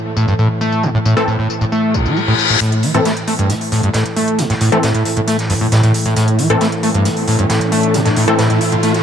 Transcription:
0.00 2.60 A2 medium
0.00 2.60 E3 medium
0.17 0.26 A2 loud
0.17 tambourine medium
0.28 0.34 G2 loud
0.28 tambourine soft
0.39 0.48 A2 loud
0.39 tambourine soft
0.61 0.85 A3 medium
0.61 tambourine medium
0.72 tambourine soft
0.83 0.89 A#2 medium
0.83 tambourine soft
0.95 0.98 A2 loud
1.05 1.15 A2 loud
1.05 tambourine medium
1.17 1.28 E3 medium
1.17 1.23 A3 medium
1.17 1.28 C4 medium
1.17 1.28 A4 medium
1.17 tambourine soft
1.28 1.37 A2 loud
1.28 tambourine soft
1.39 1.48 A2 medium
1.50 tambourine medium
1.61 1.65 A2 loud
1.61 tambourine soft
1.72 1.96 A3 medium
1.72 tambourine soft
1.72 reverse cymbal medium
1.94 2.07 A1 medium
1.94 tambourine medium
2.06 2.18 E3 medium
2.06 tambourine soft
2.17 2.20 A3 loud
2.17 tambourine soft
2.28 2.34 A2 loud
2.39 tambourine medium
2.50 2.56 A2 medium
2.50 tambourine soft
2.61 2.85 A2 loud
2.61 9.03 A2 medium
2.61 9.03 E3 medium
2.61 closed hi-hat medium
2.61 riser medium
2.72 closed hi-hat medium
2.83 2.93 E3 medium
2.83 closed hi-hat medium
2.83 open hi-hat loud
2.94 3.00 A2 medium
2.94 3.06 E3 medium
2.94 3.06 C4 medium
2.94 3.06 A4 medium
2.94 closed hi-hat medium
3.05 3.12 A3 loud
3.05 snare loud
3.05 closed hi-hat medium
3.17 closed hi-hat medium
3.27 3.34 A3 medium
3.27 closed hi-hat medium
3.27 open hi-hat loud
3.39 3.51 G2 loud
3.39 closed hi-hat medium
3.50 3.54 A2 loud
3.50 closed hi-hat medium
3.61 open hi-hat medium
3.72 3.81 A2 loud
3.72 closed hi-hat medium
3.72 open hi-hat loud
3.83 3.89 G2 loud
3.83 closed hi-hat medium
3.94 4.04 A2 loud
3.94 snare loud
3.94 closed hi-hat loud
3.94 closed hi-hat medium
4.06 closed hi-hat medium
4.16 4.40 A3 medium
4.16 closed hi-hat medium
4.16 open hi-hat loud
4.28 closed hi-hat medium
4.38 4.45 A#2 medium
4.38 closed hi-hat medium
4.50 4.54 A2 loud
4.50 snare soft
4.50 closed hi-hat medium
4.61 4.70 A2 loud
4.61 closed hi-hat medium
4.61 open hi-hat loud
4.72 4.84 E3 medium
4.72 4.78 A3 medium
4.72 4.84 C4 medium
4.72 4.84 A4 medium
4.72 closed hi-hat medium
4.83 4.92 A2 loud
4.83 snare loud
4.83 closed hi-hat medium
4.94 5.03 A2 medium
4.94 closed hi-hat medium
5.05 closed hi-hat medium
5.05 open hi-hat loud
5.17 5.20 A2 loud
5.17 closed hi-hat medium
5.28 5.37 A3 medium
5.28 closed hi-hat medium
5.39 snare soft
5.39 closed hi-hat medium
5.50 5.54 G2 loud
5.50 closed hi-hat medium
5.50 open hi-hat loud
5.61 5.67 A2 medium
5.61 open hi-hat medium
5.72 5.81 A2 loud
5.72 snare loud
5.72 closed hi-hat loud
5.72 closed hi-hat medium
5.83 5.92 A2 medium
5.83 closed hi-hat medium
5.83 closed hi-hat soft
5.94 closed hi-hat medium
5.94 open hi-hat loud
6.06 6.15 A2 medium
6.06 closed hi-hat medium
6.06 closed hi-hat soft
6.16 6.40 A2 loud
6.16 closed hi-hat medium
6.28 closed hi-hat medium
6.39 6.48 E3 medium
6.39 closed hi-hat medium
6.39 open hi-hat loud
6.50 6.56 A2 medium
6.50 6.62 E3 medium
6.50 6.62 C4 medium
6.50 6.62 A4 medium
6.50 closed hi-hat medium
6.61 6.67 A3 loud
6.61 snare loud
6.61 closed hi-hat medium
6.72 closed hi-hat medium
6.83 6.89 A3 medium
6.83 closed hi-hat medium
6.83 open hi-hat loud
6.94 7.07 G2 loud
6.94 closed hi-hat medium
7.05 7.09 A2 loud
7.05 closed hi-hat loud
7.05 closed hi-hat medium
7.17 open hi-hat medium
7.28 7.37 A2 loud
7.28 closed hi-hat medium
7.28 open hi-hat loud
7.39 7.45 G2 loud
7.39 closed hi-hat medium
7.50 7.59 A2 loud
7.50 snare loud
7.50 closed hi-hat medium
7.61 closed hi-hat medium
7.72 7.96 A3 medium
7.72 closed hi-hat medium
7.72 open hi-hat loud
7.83 closed hi-hat medium
7.94 8.00 A#2 medium
7.94 closed hi-hat medium
8.06 8.09 A2 loud
8.06 snare soft
8.06 closed hi-hat medium
8.16 8.26 A2 loud
8.16 closed hi-hat medium
8.16 open hi-hat loud
8.28 8.39 E3 medium
8.28 8.34 A3 medium
8.28 8.39 C4 medium
8.28 8.39 A4 medium
8.28 closed hi-hat medium
8.39 8.48 A2 loud
8.39 snare loud
8.39 closed hi-hat medium
8.50 8.59 A2 medium
8.50 closed hi-hat medium
8.61 closed hi-hat medium
8.61 open hi-hat loud
8.72 8.76 A2 loud
8.72 closed hi-hat medium
8.83 8.92 A3 medium
8.83 closed hi-hat medium
8.94 snare soft
8.94 closed hi-hat soft

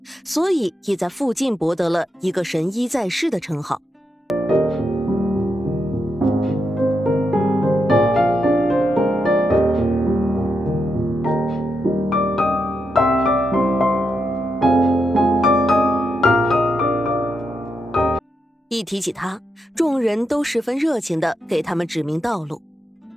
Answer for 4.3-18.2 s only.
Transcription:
4.30 4.46 A#1 medium
4.30 4.47 A#2 medium
4.30 4.52 F3 soft
4.30 4.48 D4 soft
4.30 4.51 F4 medium
4.30 4.51 A#4 medium
4.30 4.51 C5 medium
4.30 4.51 D5 medium
4.49 6.18 D#1 medium
4.49 6.18 D#2 medium
4.49 6.75 G4 medium
4.49 6.75 A#4 medium
4.49 6.85 D#5 medium
4.79 5.34 A#2 medium
5.08 6.19 G3 medium
5.36 5.91 A#2 soft
5.65 6.20 D#3 medium
5.93 6.21 A#2 soft
6.21 7.86 G#1 medium
6.21 7.86 G#2 medium
6.48 7.06 D#3 medium
6.77 7.87 C4 medium
6.77 7.07 C5 medium
7.06 7.61 D#3 soft
7.06 7.36 A#4 medium
7.33 7.89 G3 medium
7.33 7.63 G#4 medium
7.62 7.89 D#3 medium
7.62 7.88 C5 medium
7.90 9.47 A#1 medium
7.90 9.48 A#2 medium
7.90 8.67 F4 medium
7.90 8.67 G#4 medium
7.90 8.18 D5 loud
8.16 8.69 F3 medium
8.16 8.44 F5 loud
8.43 9.48 D4 medium
8.43 8.71 D5 medium
8.70 9.23 F3 medium
8.70 8.95 C5 medium
8.96 9.50 G#3 medium
8.96 9.25 A#4 medium
9.24 9.51 F3 medium
9.24 9.53 D5 medium
9.50 11.21 D#1 medium
9.50 11.21 D#2 medium
9.50 10.62 G4 medium
9.50 10.62 A#4 medium
9.50 10.62 D#5 medium
9.78 10.35 A#2 medium
10.07 11.22 G3 medium
10.36 10.94 A#2 medium
10.66 11.24 D#3 medium
10.95 11.25 A#2 medium
11.24 12.93 D#1 medium
11.24 12.93 D#2 medium
11.24 12.09 A#4 medium
11.24 12.09 D#5 soft
11.24 12.09 G5 soft
11.24 12.15 A#5 medium
11.84 12.39 G3 soft
11.84 12.39 A#3 soft
11.84 12.40 D#4 soft
12.12 12.39 D5 medium
12.12 12.41 D6 medium
12.38 12.93 D#5 medium
12.38 12.93 G5 medium
12.38 12.98 D#6 medium
12.96 14.57 C2 medium
12.96 13.24 E5 medium
12.96 13.24 G5 medium
12.96 13.23 C6 medium
12.96 13.26 E6 loud
13.26 13.52 D5 medium
13.26 13.54 D6 medium
13.52 14.05 G3 medium
13.52 14.05 C4 soft
13.52 14.05 E4 medium
13.52 13.79 C5 medium
13.52 13.79 C6 medium
13.81 14.31 C5 medium
13.81 14.31 E5 medium
13.81 14.31 C6 medium
14.61 16.20 F1 medium
14.61 16.20 F2 medium
14.61 15.12 G#4 medium
14.61 15.13 C5 medium
14.61 15.12 F5 medium
14.61 15.15 G#5 medium
15.15 15.67 G#3 medium
15.15 15.68 C4 medium
15.15 15.68 F4 medium
15.15 15.41 G#4 medium
15.15 15.44 G#5 medium
15.44 15.69 D5 medium
15.44 15.71 D6 loud
15.69 16.21 D#5 medium
15.69 16.21 G#5 medium
15.69 16.26 D#6 loud
16.23 17.91 A#1 medium
16.23 17.91 A#2 medium
16.23 16.51 F5 medium
16.23 16.51 A#5 medium
16.23 16.51 D6 medium
16.23 16.53 F6 loud
16.50 16.78 D#5 medium
16.50 16.77 D#6 loud
16.79 17.35 A#3 soft
16.79 17.35 D4 soft
16.79 17.35 F4 soft
16.79 17.07 D5 medium
16.79 17.04 D6 medium
17.06 17.62 D5 medium
17.06 17.62 F5 medium
17.06 17.61 D6 medium
17.94 18.19 D#1 medium
17.94 18.19 D#2 medium
17.94 18.19 D#5 medium
17.94 18.19 G5 medium
17.94 18.19 A#5 medium
17.94 18.19 D#6 medium

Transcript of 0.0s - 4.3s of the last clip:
所以也在附近博得了一个神医在世的称号。